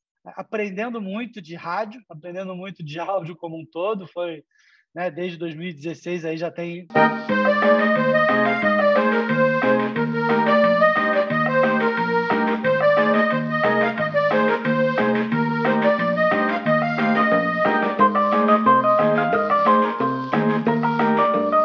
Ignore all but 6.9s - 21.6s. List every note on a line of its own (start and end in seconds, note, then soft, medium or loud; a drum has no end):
6.95 7.08 D#2 medium
6.95 7.06 D#4 loud
6.95 7.06 G4 medium
6.95 7.06 A#4 medium
6.95 7.06 A#4 loud
6.95 7.06 D#5 medium
6.95 7.06 G5 medium
6.95 bombo low loud
6.95 high conga loud
6.95 high timbale medium
6.95 long guiro loud
7.28 7.82 G#2 loud
7.28 7.47 C5 medium
7.28 bombo low medium
7.28 high timbale medium
7.28 long guiro medium
7.45 7.81 D5 loud
7.45 bombo rim medium
7.62 7.85 D#4 medium
7.62 7.85 G#4 medium
7.62 7.86 C5 medium
7.62 bombo rim medium
7.62 high conga medium
7.62 high timbale medium
7.62 short guiro medium
7.78 7.95 D#5 loud
7.78 high conga medium
7.78 high timbale medium
7.78 short guiro medium
7.95 8.22 D#2 medium
7.95 8.12 C5 medium
7.95 high timbale medium
7.95 long guiro medium
8.13 8.44 D#5 medium
8.28 8.56 C3 medium
8.28 8.52 D#4 medium
8.28 8.53 G#4 medium
8.28 8.53 C5 medium
8.28 bombo low medium
8.28 bombo rim medium
8.28 high conga medium
8.28 high timbale medium
8.28 short guiro medium
8.44 8.61 F5 loud
8.44 high timbale medium
8.44 short guiro medium
8.61 9.16 G#2 medium
8.61 8.80 D#5 loud
8.61 bombo low medium
8.61 high timbale medium
8.61 long guiro medium
8.79 8.97 D5 loud
8.79 bombo rim medium
8.95 9.19 D#4 medium
8.95 9.20 G#4 medium
8.95 9.13 C5 medium
8.95 9.20 C5 medium
8.95 bombo rim medium
8.95 high conga medium
8.95 high timbale medium
8.95 short guiro medium
9.12 9.28 A#4 medium
9.12 high timbale medium
9.12 short guiro medium
9.29 9.56 D#2 medium
9.29 9.76 C5 medium
9.29 high timbale medium
9.29 long guiro medium
9.62 9.89 C3 medium
9.62 9.86 D#4 medium
9.62 9.86 G#4 medium
9.62 9.87 C5 medium
9.62 bombo low medium
9.62 bombo rim medium
9.62 high conga medium
9.62 high timbale medium
9.62 short guiro medium
9.79 high timbale medium
9.79 short guiro medium
9.96 10.49 D#2 loud
9.96 10.04 A#4 medium
9.96 bombo low medium
9.96 high timbale medium
9.96 long guiro medium
10.13 10.44 A#4 medium
10.29 10.53 D#4 medium
10.29 10.53 G4 medium
10.29 10.53 A#4 medium
10.29 bombo rim medium
10.29 high conga medium
10.29 high timbale medium
10.29 short guiro medium
10.46 10.81 D5 loud
10.46 high conga medium
10.46 high timbale medium
10.46 short guiro medium
10.63 10.90 A#1 medium
10.63 high timbale medium
10.63 long guiro medium
10.81 11.11 D#5 loud
10.96 11.23 G2 medium
10.96 11.20 D#4 medium
10.96 11.20 G4 medium
10.96 11.20 C5 medium
10.96 bombo low medium
10.96 bombo rim medium
10.96 high conga medium
10.96 high timbale medium
10.96 short guiro medium
11.13 11.22 D5 medium
11.13 high timbale medium
11.13 short guiro medium
11.30 11.83 D#2 medium
11.30 11.46 D#5 medium
11.30 bombo low medium
11.30 high timbale medium
11.30 long guiro medium
11.46 11.79 C5 medium
11.46 bombo rim medium
11.63 11.86 D#4 medium
11.63 11.87 G4 medium
11.63 11.87 C5 medium
11.63 bombo rim medium
11.63 high conga medium
11.63 high timbale medium
11.63 short guiro medium
11.80 12.43 A#4 loud
11.80 high timbale medium
11.80 short guiro medium
11.97 12.24 A#1 medium
11.97 high timbale medium
11.97 long guiro medium
12.30 12.57 G2 medium
12.30 12.54 D#4 medium
12.30 12.54 G4 medium
12.30 12.54 A#4 medium
12.30 bombo low medium
12.30 bombo rim medium
12.30 high conga medium
12.30 high timbale medium
12.30 short guiro medium
12.46 high timbale medium
12.46 short guiro medium
12.63 13.17 G#1 medium
12.63 12.79 C5 medium
12.63 bombo low medium
12.63 high timbale medium
12.63 long guiro medium
12.80 13.12 D5 loud
12.80 bombo rim medium
12.96 13.20 D#4 medium
12.96 13.21 G#4 medium
12.96 13.21 C5 medium
12.96 bombo rim medium
12.96 high conga medium
12.96 high timbale medium
12.96 short guiro medium
13.14 13.32 D#5 medium
13.14 high conga medium
13.14 high timbale medium
13.14 short guiro medium
13.30 13.58 D#2 medium
13.30 13.39 C5 medium
13.30 high timbale medium
13.30 long guiro medium
13.50 13.83 D#5 medium
13.63 13.91 C2 medium
13.63 13.87 D#4 medium
13.63 13.87 G#4 medium
13.63 13.88 A#4 medium
13.63 bombo low medium
13.63 bombo rim medium
13.63 high conga medium
13.63 high timbale medium
13.63 low timbale medium
13.63 short guiro medium
13.81 13.90 F5 loud
13.81 high timbale medium
13.81 short guiro medium
13.97 14.51 G#1 loud
13.97 14.07 D#5 medium
13.97 bombo low medium
13.97 high timbale medium
13.97 long guiro medium
14.15 14.30 D5 medium
14.30 14.54 D#4 medium
14.30 14.54 G#4 medium
14.30 14.55 C5 medium
14.30 14.47 C5 medium
14.30 bombo rim medium
14.30 high conga medium
14.30 high timbale medium
14.30 short guiro medium
14.48 14.55 A#4 medium
14.48 high timbale medium
14.48 short guiro medium
14.64 14.91 D#2 medium
14.64 15.11 C5 medium
14.64 high timbale medium
14.64 long guiro medium
14.97 15.25 C2 medium
14.97 15.21 D#4 medium
14.97 15.21 G#4 medium
14.97 15.21 C5 medium
14.97 bombo low medium
14.97 bombo rim medium
14.97 high conga medium
14.97 high timbale medium
14.97 low timbale medium
14.97 short guiro medium
15.15 high timbale medium
15.15 short guiro medium
15.31 15.85 D#2 loud
15.31 15.48 A#4 medium
15.31 bombo low medium
15.31 high timbale medium
15.31 long guiro medium
15.49 15.64 A#4 medium
15.65 15.88 D#4 medium
15.65 15.88 G4 medium
15.65 15.89 A#4 medium
15.65 15.74 C5 medium
15.65 bombo rim medium
15.65 high conga medium
15.65 high timbale medium
15.65 short guiro medium
15.82 16.14 D5 medium
15.82 high timbale medium
15.82 short guiro medium
15.98 16.25 A#1 medium
15.98 high timbale medium
15.98 long guiro medium
16.16 16.47 D#5 medium
16.31 16.58 G2 medium
16.31 16.55 D#4 medium
16.31 16.55 G4 medium
16.31 16.55 C5 medium
16.31 bombo low medium
16.31 bombo rim medium
16.31 high conga medium
16.31 high timbale medium
16.31 short guiro medium
16.48 16.57 F5 medium
16.48 high timbale medium
16.48 short guiro medium
16.65 17.19 D#2 medium
16.65 16.81 D#5 medium
16.65 bombo low medium
16.65 high timbale medium
16.65 long guiro medium
16.82 17.16 F5 medium
16.82 bombo rim medium
16.98 17.22 D#4 medium
16.98 17.22 G4 medium
16.98 17.22 C5 medium
16.98 bombo rim medium
16.98 high conga medium
16.98 high timbale medium
16.98 short guiro medium
17.15 17.78 D#5 medium
17.15 high timbale medium
17.15 short guiro medium
17.32 17.59 A#1 medium
17.32 high timbale medium
17.32 long guiro medium
17.65 17.92 G2 medium
17.65 17.89 D#4 medium
17.65 17.89 G4 medium
17.65 17.89 A#4 medium
17.65 17.81 G5 medium
17.65 bombo low medium
17.65 bombo rim medium
17.65 high conga medium
17.65 low timbale medium
17.65 short guiro medium
17.82 17.98 D5 medium
17.82 low timbale medium
17.82 short guiro medium
17.98 18.52 G#2 loud
17.98 18.05 C5 loud
17.98 bombo low medium
17.98 cowbell loud
17.98 long guiro medium
18.15 18.48 D5 loud
18.15 bombo rim medium
18.32 18.56 D#4 medium
18.32 18.56 G#4 medium
18.32 18.56 C5 medium
18.32 bombo rim medium
18.32 high conga medium
18.32 short guiro medium
18.48 18.53 D#5 loud
18.48 high conga medium
18.48 short guiro medium
18.64 18.92 C3 medium
18.64 18.83 C5 loud
18.64 cowbell medium
18.64 long guiro medium
18.84 19.17 D#5 loud
18.98 19.33 D#2 medium
18.98 19.23 D#4 medium
18.98 19.23 G#4 medium
18.98 19.23 C5 medium
18.98 bombo low medium
18.98 bombo rim medium
18.98 high conga medium
18.98 short guiro medium
19.15 19.34 F5 loud
19.15 short guiro medium
19.32 19.86 G#2 medium
19.32 19.50 D#5 loud
19.32 bombo low medium
19.32 cowbell loud
19.32 long guiro medium
19.49 19.66 D5 medium
19.49 bombo rim medium
19.49 low conga medium
19.65 19.90 D#4 medium
19.65 19.90 G#4 medium
19.65 19.90 C5 medium
19.65 19.85 C5 loud
19.65 bombo rim medium
19.65 high conga medium
19.65 short guiro medium
19.82 20.01 A#4 loud
19.82 high conga medium
19.82 short guiro medium
19.98 20.27 C3 loud
19.98 20.51 C5 loud
19.98 cowbell medium
19.98 long guiro medium
20.32 20.60 D#2 medium
20.32 20.56 D#4 medium
20.32 20.56 G#4 medium
20.32 20.57 C5 medium
20.32 bombo low medium
20.32 bombo rim medium
20.32 high conga medium
20.32 low conga medium
20.32 low timbale medium
20.32 short guiro medium
20.49 short guiro medium
20.65 21.20 D#2 loud
20.65 20.73 A#4 medium
20.65 bombo low medium
20.65 cowbell loud
20.65 long guiro medium
20.83 21.15 A#4 loud
20.83 bombo rim medium
20.99 21.23 D#4 medium
20.99 21.23 G4 medium
20.99 21.24 A#4 medium
20.99 bombo rim medium
20.99 high conga medium
20.99 short guiro medium
21.17 21.52 D5 loud
21.17 short guiro medium
21.34 21.61 G2 medium
21.34 cowbell medium
21.34 long guiro medium
21.52 21.65 D#5 medium